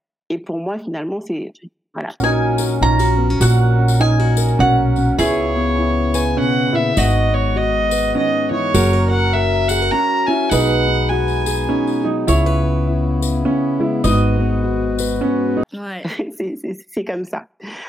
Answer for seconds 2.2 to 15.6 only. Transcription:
Already playing: upright bass A#1, steel-string acoustic guitar A#2 C#4, harmonium F#3 C#4 A#4
2.23 upright piano D#4, steel-string acoustic guitar F#4, mandolin G#5
2.58 steel-string acoustic guitar A#4, tambourine
2.81 upright bass A#1, upright piano C#4, steel-string acoustic guitar D#4, mandolin A#5
2.99 steel-string acoustic guitar F#4, tambourine
3.18 steel-string acoustic guitar B3
3.30 steel-string acoustic guitar C#4
3.40 upright bass A#1, steel-string acoustic guitar A#2, upright piano F#4, mandolin F#5, tambourine
3.79 steel-string acoustic guitar C#4
3.88 tambourine
4.00 upright piano D#4, steel-string acoustic guitar D#4, mandolin G#5
4.20 steel-string acoustic guitar F#4
4.37 steel-string acoustic guitar A#4, tambourine
4.48 tambourine
4.59 upright bass B1, upright piano C#4, steel-string acoustic guitar F#4, mandolin F#5
4.96 steel-string acoustic guitar C#4, tambourine
5.18 upright bass C#2, harmonium C#3 B3 E4, steel-string acoustic guitar C#3 B4, upright piano E4, mandolin G#4, fiddle C#5, tambourine
5.57 steel-string acoustic guitar B3
5.79 steel-string acoustic guitar E4
6.14 steel-string acoustic guitar B4, fiddle G#5, tambourine
6.37 steel-string acoustic guitar B2, upright piano C#4, fiddle F#5
6.73 steel-string acoustic guitar A#2, upright piano E4, fiddle E5
6.96 upright bass G#1, steel-string acoustic guitar G#2, harmonium G#3 F#4 B4, upright piano D#4, mandolin F#4, fiddle D#5, tambourine
7.33 steel-string acoustic guitar B3, fiddle C#5
7.56 steel-string acoustic guitar F#4, fiddle D#5
7.91 steel-string acoustic guitar B4, tambourine
8.15 steel-string acoustic guitar D#3, upright piano C#4, fiddle D#5
8.51 steel-string acoustic guitar E3, upright piano D#4, fiddle C#5
8.73 upright bass F#1, harmonium F#3 C#4 A#4, steel-string acoustic guitar F#3 G#4, upright piano F#4, mandolin A#4, tambourine
8.93 steel-string acoustic guitar A#4
9.10 steel-string acoustic guitar F#4, fiddle F#5
9.33 steel-string acoustic guitar A#4, fiddle E5
9.68 steel-string acoustic guitar G#4, fiddle F#5, tambourine
9.82 steel-string acoustic guitar A#4
9.91 upright piano C#4, steel-string acoustic guitar F#4, fiddle A#5
10.26 steel-string acoustic guitar C#4, upright piano E4, fiddle G#5
10.50 upright bass B1, steel-string acoustic guitar B2 G#4, harmonium G#3 B3 D#4, upright piano D#4, mandolin B4, fiddle F#5, tambourine
10.88 steel-string acoustic guitar D#4
11.09 steel-string acoustic guitar F#4, fiddle G#5
11.28 tambourine
11.46 steel-string acoustic guitar G#4, tambourine
11.69 upright piano C#4, steel-string acoustic guitar D#4
11.87 tambourine
12.04 steel-string acoustic guitar F#3, upright piano D#4
12.27 upright bass C#2, steel-string acoustic guitar C#3 G#4, harmonium C#3 E4, upright piano E4, mandolin C#5, tambourine
12.46 steel-string acoustic guitar B4
12.63 steel-string acoustic guitar B3
12.87 steel-string acoustic guitar E4
13.22 steel-string acoustic guitar B4, tambourine
13.45 steel-string acoustic guitar B3, upright piano C#4
13.80 steel-string acoustic guitar G#3, upright piano E4
14.04 upright bass G#1, steel-string acoustic guitar G#2 B4, harmonium G#3 F#4 B4, upright piano D#4, mandolin D#5, tambourine
14.40 steel-string acoustic guitar B3
14.64 steel-string acoustic guitar F#4
14.99 steel-string acoustic guitar B4, tambourine
15.21 steel-string acoustic guitar B3, upright piano C#4
15.57 steel-string acoustic guitar G#3, upright piano D#4

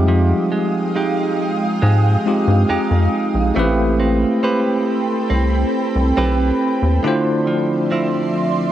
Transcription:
Already playing: analog synth bass F2, clean electric guitar G3, tine electric piano G#3 C4 D#4 F4 G4, ambient pad G#3 F5 G5 D#6
0.08 clean electric guitar F3
0.52 clean electric guitar G#3
0.95 clean electric guitar G#3 D#4 G4
1.82 analog synth bass G#2, clean electric guitar G#3
2.26 tine electric piano G#3 C4 D#4 F4 G4
2.48 analog synth bass G2
2.69 analog synth bass F2, clean electric guitar G#3 D#4 G4
2.91 analog synth bass F2
3.34 analog synth bass A#1
3.55 analog synth bass A1, tine electric piano A3 C4 E4 G4, clean electric guitar A3, ambient pad C4 A4 G5 B5
3.59 tine electric piano B4
4.00 clean electric guitar C4
4.43 clean electric guitar C4 G4 B4
5.30 analog synth bass C2, clean electric guitar C4
5.96 analog synth bass C2
6.17 analog synth bass B1, clean electric guitar C4 G4 B4
6.82 analog synth bass D#2
7.03 clean electric guitar D3, ambient pad F3 D5 E5 C6, tine electric piano A3 D4 E4 F4
7.08 tine electric piano C5
7.47 clean electric guitar F3
7.91 clean electric guitar F3 C4 E4

